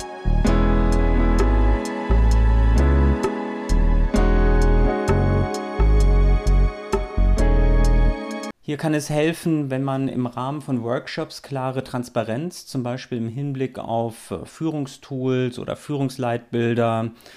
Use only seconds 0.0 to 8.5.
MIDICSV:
0, 0, Header, 1, 5, 480
1, 0, Start_track
1, 0, Tempo, 923077
1, 241, Time_signature, 4, 2, 24, 8
1, 4424, End_track
2, 0, Start_track
2, 0, Title_t, "String section"
2, 0, Program_c, 0, 48
2, 0, Note_on_c, 0, 66, 73
2, 0, Note_on_c, 0, 73, 64
2, 0, Note_on_c, 0, 75, 70
2, 0, Note_on_c, 0, 80, 79
2, 221, Note_off_c, 0, 73, 0
2, 221, Note_off_c, 0, 75, 0
2, 222, Note_off_c, 0, 66, 0
2, 241, Note_on_c, 0, 73, 65
2, 241, Note_on_c, 0, 81, 75
2, 241, Note_on_c, 0, 83, 81
2, 2139, Note_off_c, 0, 80, 0
2, 2142, Note_off_c, 0, 73, 0
2, 2142, Note_off_c, 0, 81, 0
2, 2142, Note_off_c, 0, 83, 0
2, 2161, Note_on_c, 0, 68, 75
2, 2161, Note_on_c, 0, 75, 69
2, 2161, Note_on_c, 0, 78, 65
2, 2161, Note_on_c, 0, 85, 80
2, 3824, Note_off_c, 0, 78, 0
2, 3824, Note_off_c, 0, 85, 0
2, 3825, Note_off_c, 0, 68, 0
2, 3841, Note_on_c, 0, 80, 67
2, 3842, Note_on_c, 0, 57, 74
2, 3842, Note_on_c, 0, 85, 87
2, 4424, Note_off_c, 0, 57, 0
2, 4424, Note_off_c, 0, 75, 0
2, 4424, Note_off_c, 0, 80, 0
2, 4424, Note_off_c, 0, 85, 0
2, 4424, End_track
3, 0, Start_track
3, 0, Title_t, "Grand piano"
3, 0, Program_c, 1, 0
3, 0, Control_c, 1, 64, 127
3, 232, Note_on_c, 1, 56, 110
3, 238, Note_on_c, 1, 59, 98
3, 246, Note_on_c, 1, 61, 95
3, 249, Control_c, 1, 64, 0
3, 253, Note_on_c, 1, 64, 113
3, 334, Control_c, 1, 64, 127
3, 573, Note_off_c, 1, 56, 0
3, 577, Note_off_c, 1, 59, 0
3, 580, Note_off_c, 1, 61, 0
3, 584, Note_off_c, 1, 64, 0
3, 600, Note_on_c, 1, 56, 76
3, 608, Note_on_c, 1, 59, 76
3, 615, Note_on_c, 1, 61, 71
3, 621, Note_on_c, 1, 64, 88
3, 1371, Note_off_c, 1, 56, 0
3, 1374, Note_off_c, 1, 59, 0
3, 1378, Note_off_c, 1, 61, 0
3, 1381, Note_off_c, 1, 64, 0
3, 1433, Note_on_c, 1, 56, 80
3, 1440, Note_on_c, 1, 59, 73
3, 1447, Note_on_c, 1, 61, 70
3, 1454, Note_on_c, 1, 64, 81
3, 2101, Note_off_c, 1, 56, 0
3, 2105, Note_off_c, 1, 59, 0
3, 2108, Note_off_c, 1, 61, 0
3, 2112, Note_off_c, 1, 64, 0
3, 2152, Note_on_c, 1, 56, 112
3, 2159, Note_on_c, 1, 61, 100
3, 2166, Note_on_c, 1, 63, 98
3, 2168, Control_c, 1, 64, 0
3, 2173, Note_on_c, 1, 66, 114
3, 2247, Control_c, 1, 64, 127
3, 2493, Note_off_c, 1, 56, 0
3, 2497, Note_off_c, 1, 61, 0
3, 2500, Note_off_c, 1, 63, 0
3, 2504, Note_off_c, 1, 66, 0
3, 2521, Note_on_c, 1, 56, 79
3, 2528, Note_on_c, 1, 61, 75
3, 2535, Note_on_c, 1, 63, 72
3, 2542, Note_on_c, 1, 66, 88
3, 3398, Note_off_c, 1, 56, 0
3, 3402, Note_off_c, 1, 61, 0
3, 3405, Note_off_c, 1, 63, 0
3, 3409, Note_off_c, 1, 66, 0
3, 3832, Note_on_c, 1, 57, 80
3, 3840, Note_on_c, 1, 61, 77
3, 3846, Note_on_c, 1, 63, 74
3, 3848, Control_c, 1, 64, 0
3, 3853, Note_on_c, 1, 68, 88
3, 3940, Control_c, 1, 64, 127
3, 4391, Note_off_c, 1, 57, 0
3, 4395, Note_off_c, 1, 61, 0
3, 4399, Note_off_c, 1, 63, 0
3, 4402, Note_off_c, 1, 68, 0
3, 4424, End_track
4, 0, Start_track
4, 0, Title_t, "Analog synth bass"
4, 0, Program_c, 2, 38
4, 130, Note_on_c, 2, 27, 77
4, 214, Note_off_c, 2, 27, 0
4, 239, Note_on_c, 2, 28, 102
4, 719, Note_on_c, 2, 32, 83
4, 727, Note_off_c, 2, 28, 0
4, 902, Note_off_c, 2, 32, 0
4, 1090, Note_on_c, 2, 33, 93
4, 1440, Note_on_c, 2, 37, 95
4, 1448, Note_off_c, 2, 33, 0
4, 1623, Note_off_c, 2, 37, 0
4, 1921, Note_on_c, 2, 27, 92
4, 2103, Note_off_c, 2, 27, 0
4, 2161, Note_on_c, 2, 28, 101
4, 2525, Note_off_c, 2, 28, 0
4, 2641, Note_on_c, 2, 30, 93
4, 2823, Note_off_c, 2, 30, 0
4, 3010, Note_on_c, 2, 32, 85
4, 3120, Note_on_c, 2, 30, 99
4, 3128, Note_off_c, 2, 32, 0
4, 3302, Note_off_c, 2, 30, 0
4, 3359, Note_on_c, 2, 30, 90
4, 3458, Note_off_c, 2, 30, 0
4, 3600, Note_on_c, 2, 30, 49
4, 3653, Note_off_c, 2, 30, 0
4, 3729, Note_on_c, 2, 30, 84
4, 3814, Note_off_c, 2, 30, 0
4, 3840, Note_on_c, 2, 28, 96
4, 4204, Note_off_c, 2, 28, 0
4, 4424, End_track
5, 0, Start_track
5, 0, Title_t, "Drums"
5, 1, Note_on_c, 9, 42, 71
5, 53, Note_off_c, 9, 42, 0
5, 242, Note_on_c, 9, 42, 71
5, 294, Note_off_c, 9, 42, 0
5, 480, Note_on_c, 9, 42, 61
5, 532, Note_off_c, 9, 42, 0
5, 721, Note_on_c, 9, 42, 68
5, 727, Note_on_c, 9, 37, 108
5, 773, Note_off_c, 9, 42, 0
5, 779, Note_off_c, 9, 37, 0
5, 963, Note_on_c, 9, 42, 77
5, 1015, Note_off_c, 9, 42, 0
5, 1097, Note_on_c, 9, 37, 67
5, 1149, Note_off_c, 9, 37, 0
5, 1203, Note_on_c, 9, 42, 68
5, 1255, Note_off_c, 9, 42, 0
5, 1444, Note_on_c, 9, 42, 62
5, 1496, Note_off_c, 9, 42, 0
5, 1682, Note_on_c, 9, 42, 58
5, 1685, Note_on_c, 9, 37, 104
5, 1734, Note_off_c, 9, 42, 0
5, 1737, Note_off_c, 9, 37, 0
5, 1920, Note_on_c, 9, 42, 69
5, 1972, Note_off_c, 9, 42, 0
5, 2162, Note_on_c, 9, 42, 74
5, 2214, Note_off_c, 9, 42, 0
5, 2400, Note_on_c, 9, 42, 60
5, 2452, Note_off_c, 9, 42, 0
5, 2640, Note_on_c, 9, 42, 71
5, 2647, Note_on_c, 9, 37, 106
5, 2692, Note_off_c, 9, 42, 0
5, 2699, Note_off_c, 9, 37, 0
5, 2882, Note_on_c, 9, 42, 75
5, 2934, Note_off_c, 9, 42, 0
5, 3015, Note_on_c, 9, 37, 69
5, 3067, Note_off_c, 9, 37, 0
5, 3121, Note_on_c, 9, 42, 66
5, 3173, Note_off_c, 9, 42, 0
5, 3364, Note_on_c, 9, 42, 61
5, 3416, Note_off_c, 9, 42, 0
5, 3601, Note_on_c, 9, 42, 56
5, 3605, Note_on_c, 9, 37, 100
5, 3653, Note_off_c, 9, 42, 0
5, 3657, Note_off_c, 9, 37, 0
5, 3839, Note_on_c, 9, 42, 70
5, 3891, Note_off_c, 9, 42, 0
5, 4080, Note_on_c, 9, 42, 74
5, 4132, Note_off_c, 9, 42, 0
5, 4320, Note_on_c, 9, 42, 41
5, 4372, Note_off_c, 9, 42, 0
5, 4385, Note_on_c, 9, 42, 47
5, 4424, Note_off_c, 9, 42, 0
5, 4424, End_track
0, 0, End_of_file